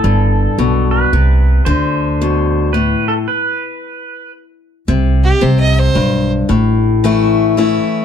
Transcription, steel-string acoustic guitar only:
0.04 G2
0.59 B2
1.13 C3
1.66 D3
2.21 B2
2.74 A2
4.88 C3
5.41 C3
5.95 G2
6.49 A2
7.04 E3 A3 C#4 E4
7.57 E3 A3 C#4 E4

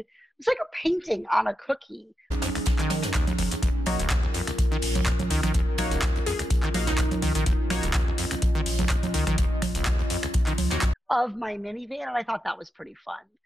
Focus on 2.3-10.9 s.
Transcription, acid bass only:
2.31 D#2
2.42 F2
2.55 C#2
2.79 D#3
3.03 F#2
3.14 D#2
3.27 D#2
3.38 D#2
3.51 D#2
3.62 D#2
3.99 C#2
4.10 D#2
4.23 D#2
4.34 F2
4.47 C#2
4.71 D#3
4.95 C#2
5.06 D#1
5.19 D#2
5.30 D#3
5.43 D#3
5.54 D#2
5.91 C#2
6.02 D#2
6.15 D#2
6.26 F2
6.39 C#2
6.63 D#3
6.87 C#2
6.98 D#1
7.11 D#2
7.22 D#3
7.35 D#3
7.46 D#2
7.83 C#2
7.94 D#2
8.07 D#2
8.18 F2
8.31 C#2
8.55 D#3
8.79 C#2
8.90 D#1
9.03 D#2
9.14 D#3
9.27 D#3
9.38 D#2
9.75 C#2
9.86 D#2
9.99 D#2
10.10 F2
10.23 C#2
10.47 D#3
10.71 D#2
10.82 F#2

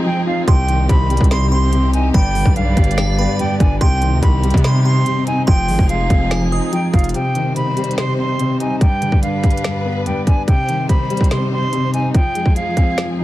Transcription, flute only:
0.06 G5
0.27 F5
0.48 G5
0.89 B5
1.31 C6
1.52 C6
1.94 G#5
2.14 G5
2.56 F5
3.39 G5
3.60 G#5
3.81 G5
4.23 B5
4.64 C6
4.85 C6
5.27 G#5
5.48 G5
5.89 F5
6.73 G5
6.94 F5
7.14 G5
7.56 B5
7.98 C6
8.19 C6
8.60 G#5
8.81 G5
9.23 F5
10.06 G5
10.27 G#5
10.48 G5
10.89 B5
11.31 C6
11.52 C6
11.94 G#5
12.14 G5
12.56 F5

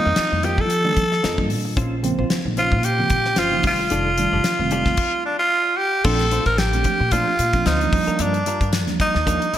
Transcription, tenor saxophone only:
Already playing: D#4
0.45 G4
0.60 A4
2.59 F4
2.85 G4
3.39 F4
3.67 F4
5.25 D4
5.39 F4
5.78 G4
6.04 A4
6.46 A#4
6.58 G4
7.12 F4
7.67 D#4
8.20 D4
9.01 D#4

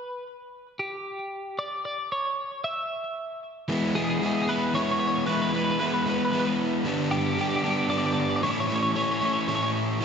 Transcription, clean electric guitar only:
Already playing: B4
0.79 G4
1.59 D5
1.85 D5
2.12 C#5
2.64 E5
3.95 G#4
4.04 G#4
4.10 G#4
4.19 G#4
4.26 G#4
4.34 G#4
4.42 G#4
4.49 B4
4.75 C#5
4.83 C#5
4.91 C#5
4.99 C#5
5.07 C#5
5.16 C#5
5.27 B4
5.33 B4
5.42 B4
5.49 B4
5.56 B4
5.64 B4
5.71 B4
5.80 B4
5.87 B4
5.94 B4
6.02 B4
6.09 B4
6.19 B4
6.25 B4
6.32 B4
6.40 B4
6.47 B4
7.11 G4
7.17 G4
7.26 G4
7.34 G4
7.41 G4
7.48 G4
7.56 G4
7.63 G4
7.71 G4
7.78 G4
7.90 D5
7.98 D5
8.06 D5
8.14 D5
8.20 D5
8.30 D5
8.36 D5
8.43 C#5
8.52 C#5
8.60 C#5
8.67 C#5
8.75 C#5
8.82 C#5
8.96 C#5
9.03 C#5
9.11 C#5
9.17 C#5
9.25 C#5
9.33 C#5
9.41 C#5
9.48 C#5
9.56 C#5
9.63 C#5

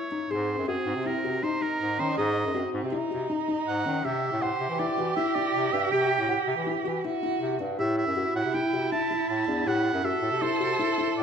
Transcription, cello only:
0.30 C4
1.43 D#4
2.55 C4
2.74 C4
2.93 D#4
4.05 G4
7.04 F#4
7.79 E4
10.04 A4

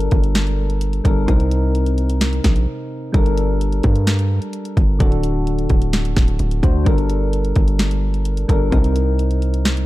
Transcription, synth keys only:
Already playing: G3 D4 A4 A#4
1.04 G3 D4 A4 A#4
1.26 C3 C4 D#4 A#4
3.12 G3 D4 A4 A#4
4.99 D3 D4 F#4 A4
6.63 D3 D4 F#4 C5
6.84 G3 D4 A4 A#4
8.48 G3 D4 A4 A#4
8.70 C3 C4 D#4 A#4

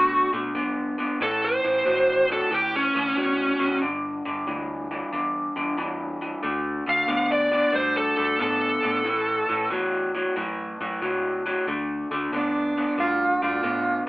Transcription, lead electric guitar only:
Already playing: F#4
1.23 A4
1.45 C5
2.33 A4
2.54 G4
2.76 C#4
6.89 F5
7.32 D5
7.76 C5
7.97 A4
8.42 A4

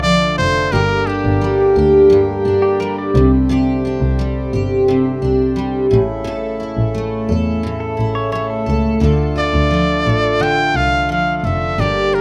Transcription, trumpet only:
0.03 D5
0.38 C5
0.72 A#4
1.07 G4
9.38 D5
10.42 G5
10.76 F5
11.12 F5
11.37 F5
11.45 E5
11.80 D5
12.14 A#4

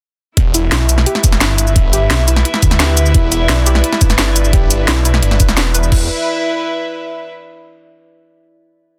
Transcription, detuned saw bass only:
0.37 E1
0.72 B1
1.24 G1
2.10 B1
2.62 D2
3.14 E1
3.49 B1
4.01 G1
4.88 B1
5.23 G1
5.57 E1
5.92 E1

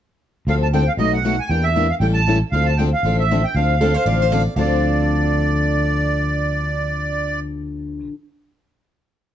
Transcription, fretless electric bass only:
0.47 D2
0.97 B1
1.50 E2
2.00 A1
2.52 D2
3.03 A1
3.55 D2
4.06 A1
4.56 D2

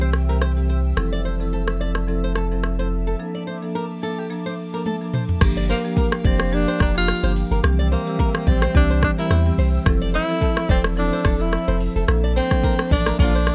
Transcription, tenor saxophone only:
5.70 A#3
6.26 C4
6.54 D4
6.82 D4
6.98 F4
7.93 A#3
8.48 C4
8.76 D4
9.04 D4
9.20 E4
10.15 E4
10.71 C4
10.99 D4
11.42 E4
12.37 C4
12.92 D4
13.20 D4

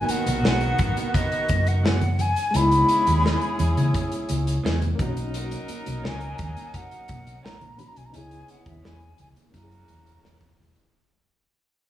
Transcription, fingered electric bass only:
0.28 A#1
0.45 B1
0.80 G#1
1.50 F#1
2.55 C#2
3.07 D#2
3.60 E2
3.78 C#3
4.30 C#2
4.65 E2
5.00 B1
5.88 B1
6.06 C#2
6.40 D#2
7.10 B1
7.45 A#1
7.97 B1
8.15 C#2
8.66 D#2
8.85 E2
9.20 C#2
9.54 F#2
9.89 E2
10.25 E2
10.60 E1

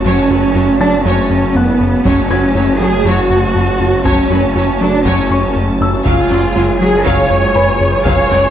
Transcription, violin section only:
Already playing: A5
0.06 C#5
0.32 B4
0.57 C#5
0.81 A4
1.07 C#5
2.06 C#5 A5
2.31 B4
2.56 C#5
2.82 A4
3.07 C#5
4.06 C#5
4.31 B4
4.56 C#5
4.82 A4
5.06 C#5
6.06 F5 G#5
6.31 D5
6.57 F5
6.81 C#5
7.06 F5
8.06 F5
8.31 D5

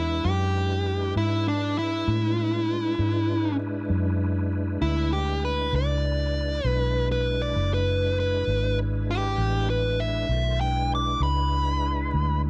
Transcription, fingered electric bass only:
Already playing: E2
0.25 F#2
1.16 G#2
2.08 A2
2.99 G#2
3.90 F#2
4.81 D2
5.73 C#2
6.64 B1
7.56 F#1
8.47 G#1
9.38 A1
10.29 B1
11.20 C#2
12.14 D2

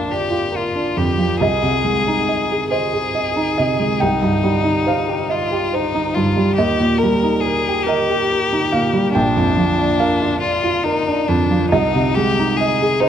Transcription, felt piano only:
Already playing: A#1 F2 F3 D4 F4 A#4 F5 G5
0.09 D5
0.31 F4
0.52 A#4
0.75 D4
0.97 F2
1.17 F3
1.41 C2 D#5
1.63 C3
1.84 G#3
2.07 D#4
2.29 D#5
2.52 G#4
2.71 C5 D#5
2.93 G#4
3.15 D#5
3.36 D#4
3.58 C3 D#5
3.80 G#3
4.00 C2 G5
4.22 G2
4.44 G3
4.64 D#4
4.86 C5 F5
5.08 G4
5.29 D#5
5.51 G4
5.73 C5
5.95 D#4
6.16 G2
6.37 G3
6.58 D#2 D#5
6.80 A#2
7.03 G3
7.23 D#4
7.45 A#4
7.67 G4
7.87 A#4 D#5
8.10 G4
8.31 A#4
8.53 D#4
8.72 A#2 F5
8.93 G3
9.15 A#1 G5
9.36 F2
9.57 F3
9.78 D4
10.00 A#4 F5
10.22 F4
10.42 D5
10.64 F4
10.86 A#4
11.07 D4
11.29 F2
11.51 F3
11.72 C2 D#5
11.95 C3
12.17 G#3
12.39 D#4
12.61 D#5
12.82 G#4
13.01 C5 D#5

